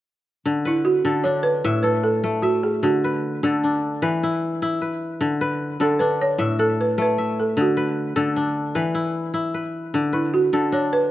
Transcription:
0.46 1.04 D3 medium
0.65 0.87 E4 medium
0.65 1.88 B4 medium
0.85 1.22 F#4 medium
1.05 1.70 D3 medium
1.05 1.83 A4 medium
1.24 2.93 D4 medium
1.24 1.45 C#5 medium
1.43 1.81 B4 medium
1.64 2.88 A2 medium
1.64 2.42 E5 medium
1.83 3.15 A4 medium
1.83 2.04 B4 medium
2.04 2.45 A4 medium
2.24 4.23 A3 medium
2.42 2.61 F#4 medium
2.42 3.46 E5 medium
2.63 2.84 G#4 medium
2.83 3.42 D3 medium
2.83 3.98 F#4 medium
3.04 4.02 B4 medium
3.43 4.07 D3 medium
3.43 4.75 A4 medium
3.64 5.32 D4 medium
4.02 5.26 E3 medium
4.02 4.81 B4 medium
4.23 4.62 E4 medium
4.62 6.19 E4 medium
4.82 5.41 B4 medium
5.21 5.79 D3 medium
5.41 6.64 B4 medium
5.80 6.44 D3 medium
5.80 6.59 A4 medium
5.80 6.01 A4 medium
5.99 7.68 D4 medium
5.99 6.18 B4 medium
6.22 6.61 C#5 medium
6.38 7.62 A2 medium
6.38 7.18 E5 medium
6.59 7.91 A4 medium
6.59 6.79 A4 medium
6.81 7.00 B4 medium
6.98 8.98 A3 medium
6.98 7.41 B4 medium
7.18 8.22 E5 medium
7.40 7.59 A4 medium
7.57 8.15 D3 medium
7.57 8.14 F#4 medium
7.77 8.75 B4 medium
8.16 8.81 D3 medium
8.16 9.48 A4 medium
8.36 10.04 D4 medium
8.75 9.99 E3 medium
8.75 9.54 B4 medium
8.95 9.33 E4 medium
9.34 10.90 E4 medium
9.54 10.12 B4 soft
9.94 10.52 D3 medium
10.13 10.34 E4 medium
10.13 11.11 B4 medium
10.34 10.74 F#4 medium
10.53 11.11 D3 medium
10.53 11.11 A4 medium
10.72 11.11 D4 medium
10.72 10.93 C#5 medium
10.93 11.11 B4 medium

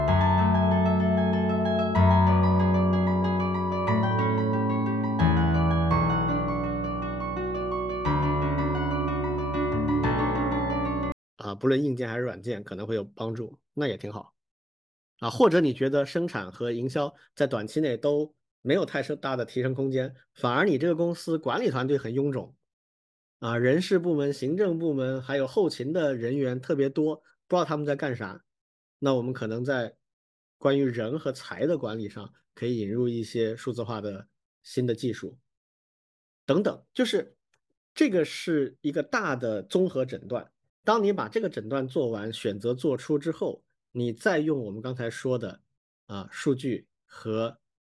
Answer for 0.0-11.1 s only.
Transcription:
0.00 0.37 E5 medium
0.00 0.19 A5 medium
0.08 1.94 F#2 medium
0.08 0.53 G#5 medium
0.21 1.97 A5 medium
0.38 1.97 A3 medium
0.38 0.84 E5 medium
0.54 1.16 G#5 medium
0.71 0.99 A4 medium
0.85 1.48 E5 medium
1.00 1.32 A4 medium
1.17 1.64 G#5 medium
1.33 1.98 A4 medium
1.49 1.78 E5 medium
1.65 2.09 G#5 medium
1.79 1.97 E5 medium
1.95 3.88 F#2 medium
1.95 2.42 B5 loud
2.10 3.88 G#5 medium
2.27 6.17 B3 medium
2.27 2.73 D5 medium
2.43 3.06 B5 medium
2.59 2.92 G#4 medium
2.74 3.38 D5 medium
2.93 3.23 G#4 medium
3.07 3.53 B5 medium
3.24 3.90 G#4 medium
3.40 3.70 D5 medium
3.54 3.86 B5 medium
3.72 3.89 D5 medium
3.87 5.22 A2 medium
3.87 4.36 B5 loud
4.03 5.22 G5 medium
4.18 5.21 C#4 medium
4.18 4.68 C#5 medium
4.38 5.02 B5 medium
4.53 4.85 G4 medium
4.69 5.22 C#5 medium
4.86 5.22 G4 medium
5.03 8.04 B5 medium
5.19 5.93 E2 medium
5.19 5.69 G#5 medium
5.37 6.08 F#5 medium
5.54 6.28 D5 medium
5.70 5.92 G#5 medium
5.91 8.08 B1 medium
5.91 6.47 C#6 medium
6.10 8.73 F#5 medium
6.28 8.21 D4 soft
6.28 6.83 D5 medium
6.48 7.19 C#6 medium
6.63 7.01 F#4 medium
6.84 7.53 D5 medium
7.02 7.35 F#4 medium
7.20 7.70 C#6 medium
7.36 8.40 F#4 medium
7.54 7.88 D5 medium
7.71 8.08 C#6 medium
7.89 8.21 D5 medium
8.05 10.06 D2 medium
8.05 8.57 B5 medium
8.22 8.57 D4 medium
8.22 8.89 D5 medium
8.41 8.70 C#4 medium
8.41 9.06 F#4 medium
8.58 9.53 D4 medium
8.58 9.22 B5 medium
8.75 11.12 F#5 medium
8.91 9.37 D5 medium
9.08 9.52 F#4 medium
9.24 9.87 B5 medium
9.38 10.69 D5 medium
9.54 9.87 D4 medium
9.54 11.12 F#4 medium
9.72 10.06 A2 medium
9.88 10.17 D4 medium
9.88 11.12 B5 medium
10.03 11.12 B1 medium
10.03 10.51 A5 medium
10.18 10.34 D4 medium
10.18 10.84 C#5 medium
10.35 10.63 C#4 medium
10.35 10.50 D4 medium
10.51 11.02 D4 medium
10.51 11.12 A5 medium
10.70 11.12 D5 medium
10.85 11.12 C#5 medium
11.03 11.12 D4 medium

